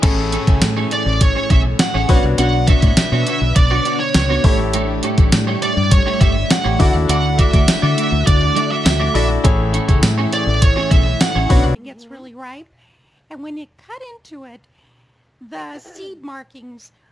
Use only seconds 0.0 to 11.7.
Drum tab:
CC |x---------------|----------------|----------------|----------------|
HH |x-xxx-x-x-x-x-o-|x-xxx-x-x-x-x-o-|x-xxx-x-x-x-x-o-|x-xxx-x-x-x-x-o-|
TB |----x-------x---|----x-------x---|----x-------x---|----x-------x---|
SD |----o-------o---|----o-------o---|----o-------o---|----o-------o---|
BD |o--o----o-o---o-|--oo----o-----o-|---o----o-o---o-|--oo----o-------|

CC |----------------|
HH |x-xxx-x-x-x-x-o-|
TB |----x-------x---|
SD |----o-------o---|
BD |o--o----o-o---o-|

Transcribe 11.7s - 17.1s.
it gets really ripe. And when you cut into it, the seed markings